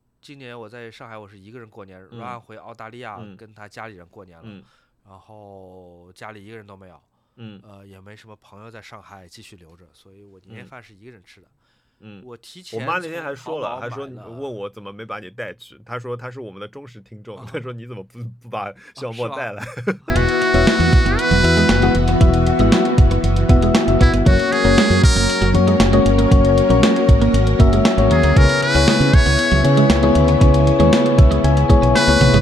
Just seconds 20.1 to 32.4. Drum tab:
HH |xxxxxxxxxxxxxxxx|xxxxxxxxxxxxxxxx|xxxxxxxxxxxxxxxx|xxxxxxxxxxxxxxxx|
SD |----o-------o---|----o-------o---|----o-------o---|----o-------o---|
T1 |----------------|----------------|----------------|----------------|
T2 |----------------|----------------|----------------|----------------|
FT |----------------|----------------|----------------|----------------|
BD |------o---------|o-----o---o---o-|o-----o---------|o-----o---o-----|

HH |xxxxxxxxxxxxxxxx|xxxxxxxxxxxxxxxx|
SD |----o-------o---|----o-------o---|
T1 |----------------|-------------o--|
T2 |----------------|--------------o-|
FT |----------------|---------------o|
BD |o-----o---------|o-----o---o-----|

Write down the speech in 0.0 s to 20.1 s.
今年我在上海，我是一个人过年然后回澳大利亚跟他家里人过年了，然后家里一个人都没有，嗯，呃，也没什么朋友在上海继续留着，所以我年夜饭是一个人吃的。嗯，我提前，我妈那天还说了，还说问我怎么没把你带去，她说她是我们的忠实听众，她说你怎么不不把小莫带来？